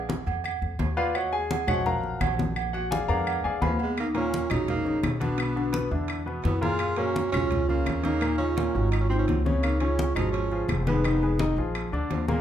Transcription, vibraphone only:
3.66 A#3
3.83 B3
4.00 D#4
4.16 F4
4.51 F#4
4.68 D#4
5.21 D4
6.44 E4
6.62 G#4
6.97 F#4
7.33 F4
7.68 C#4
8.04 D#4
8.39 F4
9.02 F4
9.11 D#4
9.18 F4
9.27 A#3
9.45 C4
9.64 D#4
9.80 F4
10.16 F#4
10.33 F4
10.87 D#4
12.11 A#3
12.28 B3

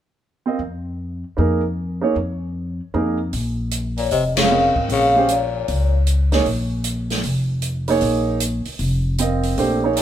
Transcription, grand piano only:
0.46 C4 F4 A#4 D#5
1.37 A#3 D#4 G#4 A#4
2.01 A#3 D#4 G#4 C#5
2.94 A#3 D#4 G#4 A#4
4.51 C4 F4 A#4 D#5
5.16 G#3 C#4 G4 C5
6.32 A#3 D#4 G#4 C#5
7.88 A#3 D#4 G#4 C#5
9.19 C4 F4 A#4 D#5
9.58 A3 D4 G4 C5
9.84 A#3 D#4 G#4 C#5

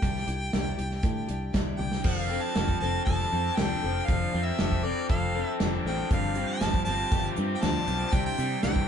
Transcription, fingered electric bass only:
0.03 C2
0.28 C2
0.54 C2
0.78 C2
1.04 A2
1.29 C2
1.54 C2
1.79 C2
2.04 F1
2.56 F1
2.82 F1
3.07 F1
3.32 F2
3.58 C2
3.84 F1
4.09 F1
4.34 F2
4.59 F1
5.10 F1
5.60 F1
5.85 A1
6.11 G1
6.61 G1
6.87 G1
7.12 G1
7.38 G2
7.63 D2
7.88 B1
8.13 C2
8.39 C3
8.64 C2

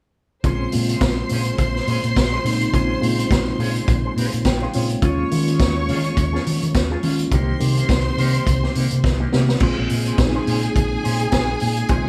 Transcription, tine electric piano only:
0.44 C#3 G#3 A#3 C4 F4
0.71 C#3 G#3 A#3 C4 F4
2.44 C#3 G#3 A#3 C4 D#4
2.72 C#3 G#3 A#3 C4 F4
3.00 C#3 G#3 A#3 C4 F4
4.45 G5
4.62 F5
4.74 C#3 G#3 A#3 C4 F4 C#5
5.02 D#3 G#3 A#3 C#4 F4
5.31 D#3 G#3 A#3 C#4 F4
7.03 D#3 G#3 A#3 C#4 F4
7.31 D#3 G3 A#3 C4 G4
7.60 D#3 G3 A#3 C4 G4
9.31 D#3 G3 A#3 C4 G4
9.60 C#3 G#3 A#3 C4 F4
10.17 C#3 G#3 A#3 C4 D#4
11.89 C#3 G#3 A#3 C4 F4

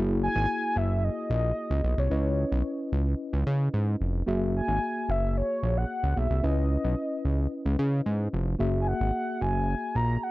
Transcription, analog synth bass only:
Already playing: F#1
0.36 G#1
0.76 F#1
1.30 A#1
1.70 C#2
1.84 B1
1.98 C2
2.11 C#2
2.52 B1
2.92 C#2
3.33 C#2
3.47 C#3
3.74 G#2
4.01 F1
4.28 F#1
4.68 G#1
5.09 F#1
5.63 A#1
6.03 C#2
6.17 B1
6.30 C2
6.44 C#2
6.84 B1
7.25 C#2
7.65 C#2
7.79 C#3
8.06 G#2
8.33 F1
8.60 F#1
9.00 G#1
9.41 F#1
9.95 A#1

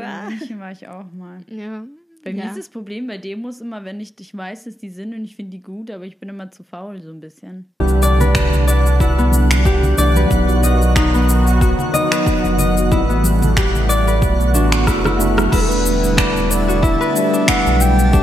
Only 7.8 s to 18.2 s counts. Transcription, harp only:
Already playing: B3 E4 G4 B4 D5
8.03 D5
8.20 B4
8.67 D5
9.00 E4
9.18 B3
9.66 G4
9.98 D5
10.16 B4
10.63 D#5
10.96 D#4
11.14 B3
11.61 F#4
11.94 D#5
12.12 B4
12.59 D#5
12.92 E4
13.09 B3
13.56 G4
13.89 D5
14.07 B4
14.54 D4
14.87 E4
15.05 E4
15.52 E4
16.17 D4
16.68 F#4
16.82 E4
17.01 B4
17.33 D4
17.48 E4
18.13 D4

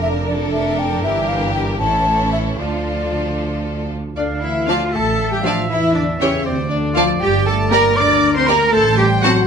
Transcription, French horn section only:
4.16 D3
4.44 E3
4.71 F3
4.93 A3
5.33 G3
5.46 F3
5.69 E3
5.97 D3
6.21 C#3
6.49 C3
6.70 D3
6.97 F3
7.22 G3
7.49 A3
7.73 A#3
7.99 D4
8.37 C4
8.47 A#3
8.72 A3
8.97 G3
9.23 F#3

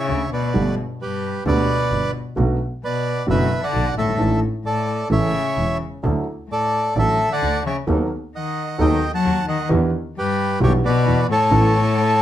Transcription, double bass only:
0.09 D2
0.55 G1
1.46 D2
1.92 G1
2.37 B1
3.29 F#1
3.74 B1
3.97 G1
4.19 A1
5.11 A1
5.58 E1
6.04 D2
6.96 A1
7.42 D2
7.88 D#2
8.80 D#2
9.25 D#2
9.70 E2
10.61 B1
11.06 E2
11.51 A1

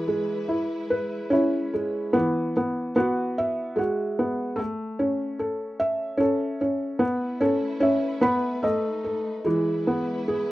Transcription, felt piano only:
Already playing: E3 G#4
0.08 G#3
0.48 E4
0.90 B4
1.30 C#4 E4
1.74 G#3
2.13 E3 B3
2.57 B3
2.96 B3 F#4
3.38 E5
3.76 G#3 F#4
4.19 B3
4.56 A3
4.99 C#4
5.39 A4
5.80 E5
6.17 C#4 A4
6.61 C#4
6.99 B3
7.41 C#4 A4
7.80 C#4 E5
8.21 B3 B5
8.63 A3 D#5
9.04 A4
9.45 E3 G#3
9.87 B3
10.28 G#4

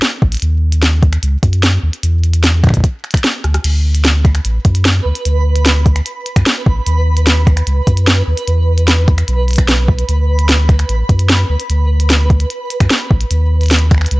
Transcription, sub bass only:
0.22 A1
0.42 D#2
1.23 C#2
1.43 F#2
1.83 D#2
2.03 E2
3.44 D2
3.64 D2
4.45 A1
4.65 F#2
5.05 D2
5.25 D2
6.36 F#2
6.66 A1
6.87 D#2
7.67 C#2
7.87 F#2
8.27 D#2
8.48 E2
9.28 B1
10.09 D2
10.89 A1
11.09 F#2
11.49 D2
11.70 D2
12.80 F#2
13.11 A1
13.31 D#2
14.11 C#2

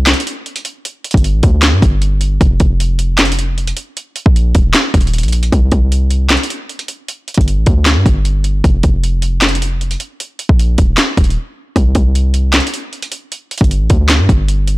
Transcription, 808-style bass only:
Already playing: C2
1.14 G1
1.34 A1
1.43 D2
1.73 G2
1.82 G1
2.41 F1
2.60 F1
4.26 A#1
4.55 D#1
4.94 D#1
5.23 A#1
5.52 C2
5.72 C2
7.38 G1
7.57 A1
7.67 D2
7.96 G2
8.06 G1
8.64 F1
8.84 F1
10.49 A#1
10.78 D#1
11.17 D#1
11.76 C2
11.95 C2
13.61 G1
13.80 A1
13.90 D2
14.19 G2
14.29 G1

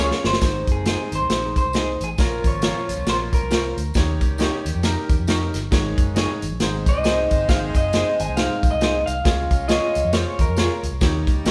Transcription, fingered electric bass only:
0.24 G1
0.42 G#1
0.67 F#1
1.12 G#1
1.21 C2
1.30 A#1
1.66 C2
2.01 A1
2.18 A#1
2.44 G#1
2.89 A#1
2.98 C2
3.06 A#1
3.42 C2
3.77 D2
3.95 D#2
4.21 C#2
4.65 D#2
4.75 F2
5.10 D#2
5.19 F2
5.54 G1
5.72 G#1
5.98 F#1
6.43 G#1
6.51 A#1
6.60 G#1
6.86 A#1
6.96 C2
7.31 G1
7.49 G#1
7.75 F#1
8.20 G#1
8.28 C2
8.63 A#1
8.73 C2
9.08 C2
9.25 C#2
9.51 C2
9.96 C#2
10.04 F2
10.39 D#2
10.48 F2
10.83 C#2
10.91 C2
11.01 D#2
11.27 C#2
11.45 A#1

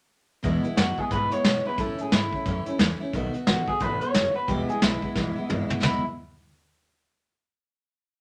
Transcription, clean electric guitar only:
0.77 F#4
0.98 G#4
1.12 B4
1.32 C#5
1.67 B4
1.79 A4
2.01 G#4
2.13 E4
3.47 F#4
3.68 G#4
3.81 B4
4.01 C#5
4.36 B4
4.48 G4
4.69 G#4
4.82 E4
5.83 E4

